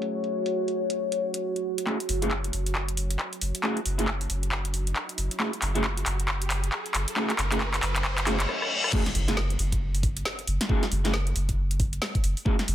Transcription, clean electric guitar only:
0.00 1.85 A3 medium
0.00 1.85 C#4 medium
0.00 1.85 E4 medium
0.00 1.85 F#4 medium
0.00 1.85 G#4 medium
1.86 1.95 A3 medium
1.86 1.95 C#4 medium
1.86 1.95 E4 medium
1.86 1.95 F#4 medium
1.86 1.95 G#4 medium
2.22 2.31 A3 medium
2.22 2.31 C#4 medium
2.22 2.31 E4 medium
2.22 2.31 F#4 medium
2.22 2.31 G#4 loud
3.63 3.77 A3 medium
3.63 3.77 C#4 medium
3.63 3.77 E4 medium
3.63 3.77 F#4 medium
3.63 3.77 G#4 medium
3.98 4.08 A3 medium
3.98 4.08 C#4 medium
3.98 4.08 E4 medium
3.98 4.08 F#4 medium
3.98 4.08 G#4 medium
5.39 5.48 A3 medium
5.39 5.48 C#4 medium
5.39 5.48 E4 medium
5.39 5.48 F#4 medium
5.39 5.48 G#4 medium
5.75 5.84 A3 medium
5.75 5.84 C#4 medium
5.75 5.84 E4 medium
5.75 5.84 F#4 medium
5.75 5.84 G#4 medium
7.16 7.30 A3 medium
7.16 7.30 C#4 medium
7.16 7.30 E4 medium
7.16 7.30 F#4 medium
7.16 7.30 G#4 medium
7.51 7.61 A3 medium
7.51 7.61 C#4 medium
7.51 7.61 E4 medium
7.51 7.61 F#4 medium
7.51 7.61 G#4 medium
8.26 8.35 A3 medium
8.26 8.35 C#4 medium
8.26 8.35 E4 medium
8.26 8.35 F#4 medium
8.26 8.35 G#4 medium
8.92 9.01 A3 medium
8.92 9.01 C#4 medium
8.92 9.01 E4 medium
8.92 9.01 F#4 medium
8.92 9.01 G#4 medium
9.28 9.37 A3 medium
9.28 9.37 C#4 medium
9.28 9.37 E4 medium
9.28 9.37 F#4 medium
9.28 9.37 G#4 medium
10.69 10.83 A3 medium
10.69 10.83 C#4 medium
10.69 10.83 E4 medium
10.69 10.83 F#4 medium
10.69 10.83 G#4 medium
11.04 11.13 A3 medium
11.04 11.14 C#4 medium
11.04 11.14 E4 medium
11.04 11.14 F#4 medium
11.04 11.14 G#4 medium
12.45 12.54 A3 medium
12.45 12.54 C#4 medium
12.45 12.54 E4 medium
12.45 12.54 F#4 medium
12.45 12.54 G#4 medium

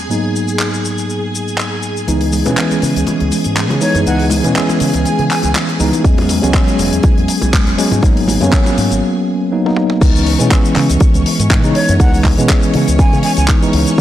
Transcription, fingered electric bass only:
2.08 2.41 C#2 medium
2.46 2.55 B2 medium
2.83 2.93 C#3 medium
2.96 3.05 C#2 medium
3.21 3.30 C#2 medium
3.46 3.70 G#2 medium
3.70 3.79 C#3 medium
3.95 4.04 F#2 medium
4.06 4.40 C#2 medium
4.45 4.54 B2 medium
4.81 4.91 C#3 loud
4.94 5.03 C#2 medium
5.19 5.28 C#3 loud
5.44 5.53 C#2 medium
5.80 5.90 C#2 medium
6.05 6.38 E2 medium
6.43 6.52 C#2 medium
6.79 6.89 E1 loud
6.93 7.01 E2 medium
7.04 muted fingered electric bass stroke soft
7.17 7.26 E2 medium
7.42 7.67 B1 medium
7.67 7.76 E1 loud
7.92 8.01 G#2 medium
8.03 8.36 G#1 medium
8.41 8.50 F#2 medium
8.78 8.88 G#2 loud
8.91 9.00 G#1 medium
10.02 10.35 C#2 medium
10.40 10.49 B2 medium
10.77 10.87 C#3 loud
10.90 10.98 C#2 medium
11.15 11.23 C#2 medium
11.39 11.64 G#2 medium
11.64 11.73 C#3 loud
11.89 11.98 F#2 medium
12.00 12.33 C#2 loud
12.38 12.47 B2 medium
12.75 12.85 C#3 loud
12.88 12.97 C#2 medium
13.13 13.21 C#3 loud
13.37 13.46 C#2 medium
13.74 13.84 C#2 loud

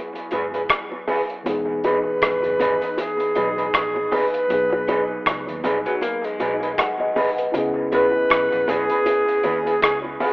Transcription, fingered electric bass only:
0.33 0.66 G#1 medium
1.48 2.14 E1 loud
2.23 2.42 G#1 medium
2.46 2.59 F#1 medium
2.62 2.81 G#1 medium
3.38 3.71 B1 loud
3.75 4.08 A#1 medium
4.52 5.18 B1 loud
5.27 5.46 C#2 medium
5.50 5.63 D#2 medium
5.66 5.85 A#1 medium
6.41 6.75 B1 medium
7.55 8.22 C#2 loud
8.31 8.50 B1 medium
8.54 8.67 A#1 medium
8.69 8.88 B1 medium
9.45 9.79 D#2 medium
9.83 10.17 C#2 medium

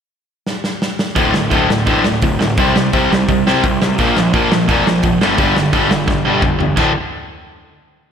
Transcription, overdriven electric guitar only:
1.15 1.32 D2 medium
1.15 1.33 A2 medium
1.15 1.33 D3 medium
1.34 1.49 D2 medium
1.34 1.49 A2 medium
1.50 1.67 D2 loud
1.50 1.68 A2 loud
1.50 1.68 D3 medium
1.68 1.85 D2 medium
1.68 1.85 A2 medium
1.86 2.03 D2 loud
1.86 2.03 A2 medium
1.86 2.04 D3 loud
2.05 2.20 D2 medium
2.05 2.21 A2 medium
2.23 2.38 D2 medium
2.23 2.39 A2 medium
2.39 2.55 D2 medium
2.39 2.56 A2 medium
2.58 2.74 C3 medium
2.58 2.75 G3 medium
2.58 2.75 C4 loud
2.76 2.92 C3 medium
2.76 2.92 G3 medium
2.93 3.10 C3 medium
2.93 3.10 G3 loud
2.93 3.10 C4 loud
3.12 3.27 C3 medium
3.12 3.27 G3 medium
3.29 3.44 C3 medium
3.29 3.45 G3 medium
3.47 3.63 C3 medium
3.47 3.63 G3 medium
3.47 3.63 C4 medium
3.64 3.80 C3 medium
3.64 3.80 G3 medium
3.82 3.97 C3 medium
3.82 3.97 G3 medium
3.99 4.15 A#2 medium
3.99 4.15 F3 loud
3.99 4.16 A#3 medium
4.16 4.32 A#2 medium
4.16 4.32 F3 medium
4.33 4.50 A#2 medium
4.33 4.50 F3 loud
4.33 4.50 A#3 loud
4.52 4.67 A#2 medium
4.52 4.67 F3 medium
4.68 4.85 A#2 medium
4.68 4.84 F3 medium
4.68 4.85 A#3 loud
4.86 5.02 A#2 medium
4.86 5.02 F3 medium
5.03 5.19 A#2 medium
5.03 5.19 F3 medium
5.21 5.37 G2 medium
5.21 5.37 D3 loud
5.21 5.37 G3 medium
5.38 5.54 G2 medium
5.38 5.55 D3 medium
5.38 5.55 G3 loud
5.55 5.71 G2 medium
5.55 5.71 D3 medium
5.73 5.89 G2 medium
5.73 5.90 D3 loud
5.73 5.90 G3 medium
5.90 6.06 G2 medium
5.90 6.06 D3 medium
6.07 6.23 G2 medium
6.07 6.23 D3 medium
6.25 6.41 G2 medium
6.25 6.42 D3 medium
6.25 6.42 G3 loud
6.42 6.57 G2 medium
6.42 6.58 D3 medium
6.59 6.75 G2 medium
6.59 6.75 D3 medium
6.76 6.90 D2 medium
6.76 6.91 A2 loud
6.76 6.91 D3 medium

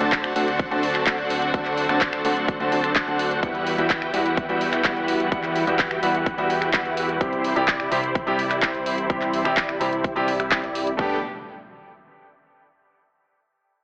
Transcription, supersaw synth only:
0.00 0.33 D4 medium
0.00 0.33 F#4 medium
0.00 0.33 A4 medium
0.00 0.33 C5 medium
0.00 0.33 A5 loud
0.36 0.68 D4 medium
0.36 0.68 F#4 medium
0.36 0.68 A4 medium
0.36 0.68 C5 medium
0.36 0.68 F#5 medium
0.71 1.04 D4 medium
0.71 1.04 F#4 medium
0.71 1.04 A4 medium
0.71 1.04 C5 medium
0.71 1.04 A5 medium
1.07 1.51 D4 medium
1.07 1.51 F#4 medium
1.07 1.51 C5 medium
1.07 1.51 F#5 loud
1.54 1.87 D4 medium
1.54 1.87 F#4 medium
1.54 1.87 A4 medium
1.54 1.87 C5 medium
1.54 1.87 F#5 medium
1.89 2.22 D4 loud
1.89 2.22 F#4 medium
1.89 2.22 A4 medium
1.89 2.22 C5 medium
1.89 2.22 A5 loud
2.25 2.57 D4 medium
2.25 2.57 F#4 medium
2.25 2.57 A4 medium
2.25 2.57 C5 medium
2.25 2.57 F#5 medium
2.60 2.93 D4 medium
2.60 2.93 F#4 medium
2.60 2.93 A4 medium
2.60 2.93 C5 medium
2.60 2.93 A5 medium
2.96 3.40 D4 medium
2.96 3.40 F#4 medium
2.96 3.40 C5 medium
2.96 3.40 F#5 loud
3.43 3.75 E4 medium
3.43 3.75 G4 medium
3.43 3.75 B4 medium
3.78 4.11 E4 medium
3.78 4.11 F#4 medium
3.78 4.11 G4 medium
3.78 4.11 B4 medium
3.78 4.11 G5 loud
4.14 4.46 E4 medium
4.14 4.46 F#4 medium
4.14 4.46 G4 medium
4.14 4.46 B4 medium
4.14 4.46 F#5 medium
4.49 4.82 E4 medium
4.49 4.82 F#4 medium
4.49 4.82 G4 medium
4.49 4.82 B4 medium
4.49 4.82 G5 medium
5.32 5.64 E4 medium
5.32 5.64 F#4 medium
5.32 5.64 G4 medium
5.32 5.64 B4 medium
5.67 6.00 E4 medium
5.67 6.00 F#4 medium
5.67 6.00 G4 medium
5.67 6.00 B4 medium
5.67 6.00 G5 loud
6.03 6.35 E4 medium
6.03 6.35 F#4 medium
6.03 6.35 G4 medium
6.03 6.35 B4 medium
6.03 6.35 F#5 medium
6.38 6.71 E4 medium
6.38 6.71 F#4 medium
6.38 6.71 G4 medium
6.38 6.71 B4 medium
6.38 6.71 G5 medium
6.74 7.18 E4 medium
6.74 7.18 F#4 medium
6.74 7.18 B4 medium
6.74 7.18 F#5 loud
7.21 7.53 E4 medium
7.21 7.53 G4 medium
7.21 7.53 C5 loud
7.56 7.89 E4 medium
7.56 7.89 G4 medium
7.56 7.89 D5 loud
7.92 8.24 E4 medium
7.92 8.24 G4 medium
7.92 8.24 C5 loud
8.27 8.60 E4 medium
8.27 8.60 G4 medium
8.27 8.60 D5 medium
8.63 9.07 E4 medium
8.63 9.07 G4 medium
8.63 9.07 C5 loud
9.10 9.42 E4 medium
9.10 9.42 G4 medium
9.10 9.42 C5 loud
9.45 9.78 E4 medium
9.45 9.78 G4 medium
9.45 9.78 D5 loud
9.81 10.13 E4 medium
9.81 10.13 G4 medium
9.81 10.13 C5 medium
10.16 10.26 E4 medium
10.16 10.26 G4 medium
10.16 10.26 D5 medium
10.28 10.38 E4 medium
10.28 10.38 G4 medium
10.28 10.38 D5 medium
10.40 10.61 E4 medium
10.40 10.61 G4 medium
10.40 10.61 E5 loud
10.63 10.90 E4 medium
10.63 10.90 G4 medium
10.63 10.90 D5 loud
10.99 11.16 D4 medium
10.99 11.16 G4 medium
10.99 11.16 A4 medium
10.99 11.16 B4 medium
10.99 11.16 G5 loud

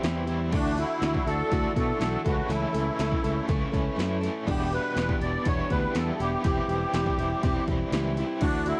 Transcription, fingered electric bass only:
0.03 0.53 E2 medium
0.53 0.82 D2 loud
1.02 1.17 D2 loud
1.26 1.41 D2 medium
1.52 1.67 D2 loud
1.76 1.91 B2 medium
2.00 2.15 B1 loud
2.26 2.40 C#2 medium
2.49 2.64 C#2 loud
2.74 2.89 C#2 medium
2.99 3.14 C#2 medium
3.24 3.39 C#2 medium
3.49 3.64 C#2 loud
3.73 3.88 C#2 medium
3.98 4.28 F#2 medium
4.47 4.77 E1 loud
4.96 5.11 E1 medium
5.21 5.36 E1 medium
5.46 5.61 E1 loud
5.71 5.85 D2 medium
5.95 6.10 E2 medium
6.20 6.35 E1 medium
6.45 6.59 E1 loud
6.68 6.83 E1 medium
6.94 7.09 E1 medium
7.18 7.33 E1 medium
7.43 7.58 E1 loud
7.68 7.82 E1 medium
7.92 8.22 C#2 medium
8.41 8.71 D2 loud

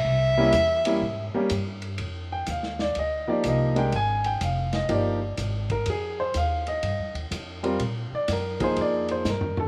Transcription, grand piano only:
0.37 0.52 G3 medium
0.37 0.52 A#3 medium
0.37 0.52 C#4 medium
0.37 0.52 E4 medium
0.86 1.00 G3 medium
0.86 1.00 A#3 medium
0.86 1.00 C#4 medium
0.86 1.00 E4 medium
1.34 1.49 G3 medium
1.34 1.49 A#3 medium
1.34 1.49 C#4 medium
1.34 1.49 G4 medium
2.32 2.47 G5 medium
2.50 2.80 F5 medium
2.81 2.96 D5 medium
2.99 3.28 D#5 medium
3.28 3.73 F3 medium
3.28 3.73 A#3 medium
3.28 3.73 D#4 medium
3.28 3.73 G4 medium
3.28 3.44 D5 medium
3.48 3.77 D#5 medium
3.76 3.90 G#3 medium
3.76 3.90 D4 medium
3.76 3.91 G4 medium
3.76 3.91 A#4 medium
3.76 3.93 G5 medium
3.96 4.25 G#5 loud
4.26 4.41 G5 medium
4.44 4.73 F5 medium
4.75 4.89 D#5 medium
4.89 5.18 F3 medium
4.89 5.18 A#3 medium
4.89 5.18 D#4 medium
4.89 5.18 G4 medium
4.89 5.67 D5 medium
5.72 5.86 A#4 medium
5.90 6.19 G#4 medium
6.20 6.35 C5 medium
6.37 6.67 F5 medium
6.68 7.13 D#5 medium
7.63 7.78 G3 medium
7.63 7.78 C4 medium
7.63 7.78 F4 medium
7.63 7.79 A#4 medium
8.15 8.29 D5 medium
8.32 8.62 A#4 medium
8.60 9.22 F3 medium
8.60 9.22 A#3 medium
8.60 9.22 D#4 medium
8.60 9.22 G#4 medium
8.60 8.78 C5 medium
8.81 9.10 D5 medium
9.11 9.26 C5 medium
9.30 9.59 A#4 medium
9.60 9.67 A4 medium

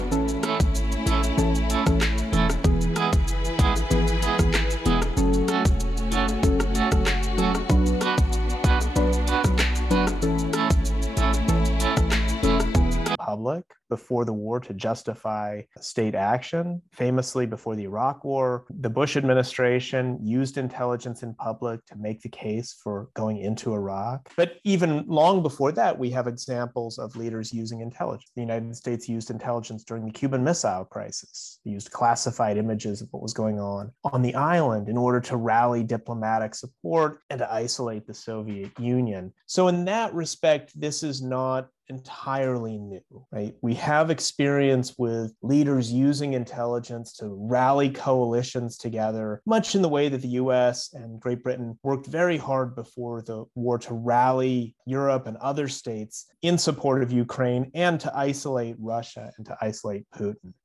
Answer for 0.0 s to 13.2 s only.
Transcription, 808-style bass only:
0.00 0.13 F#1 medium
0.11 0.36 A1 loud
0.60 0.96 G#1 medium
1.06 1.31 A1 medium
1.38 1.76 A1 loud
1.86 2.23 A1 loud
2.33 2.57 E1 medium
2.64 2.89 E1 loud
3.13 3.49 F#1 medium
3.59 3.84 G#1 loud
3.91 4.28 G#1 loud
4.39 4.75 G#1 medium
4.86 5.10 E1 loud
5.17 5.42 F#1 loud
5.65 6.13 E1 medium
6.12 6.36 F#1 loud
6.43 6.81 F#1 loud
6.92 7.39 F#1 medium
7.38 7.63 E1 medium
7.70 7.94 B1 loud
8.18 8.54 A1 medium
8.64 8.89 B1 medium
8.96 9.34 B1 loud
9.44 9.92 B1 loud
9.91 10.24 F#1 loud
10.22 10.47 A1 loud
10.70 11.07 G#1 medium
11.17 11.42 A1 medium
11.48 11.86 A1 loud
11.97 12.33 A1 loud
12.43 12.68 E1 medium
12.75 13.00 E1 loud

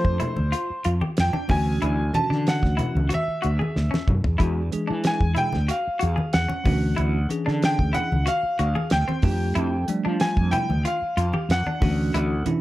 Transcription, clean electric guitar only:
0.20 0.37 E4 medium
0.52 0.69 F4 medium
0.85 0.94 F4 medium
1.01 1.18 G4 medium
1.33 1.50 D4 medium
1.82 1.99 E4 medium
2.30 2.47 D4 medium
2.77 2.94 E4 medium
3.09 3.27 F#4 medium
3.42 3.51 F#4 medium
3.59 3.76 G#4 medium
3.91 4.08 C#4 medium
4.38 4.56 E4 medium
4.87 5.05 D4 medium
5.35 5.52 E4 medium
5.68 5.86 F#4 medium
5.99 6.09 F#4 medium
6.16 6.33 G#4 medium
6.48 6.66 C#4 medium
6.96 7.14 E4 medium
7.46 7.63 D4 medium
7.93 8.10 E4 medium
8.26 8.43 F#4 medium
8.59 8.68 F#4 medium
8.75 8.92 G#4 medium
9.08 9.25 C4 medium
9.55 9.72 E4 medium
10.05 10.22 D4 medium
10.53 10.70 E4 medium
10.85 11.02 F4 medium
11.17 11.26 F4 medium
11.34 11.51 G4 medium
11.67 11.83 D4 medium
12.14 12.31 E4 medium

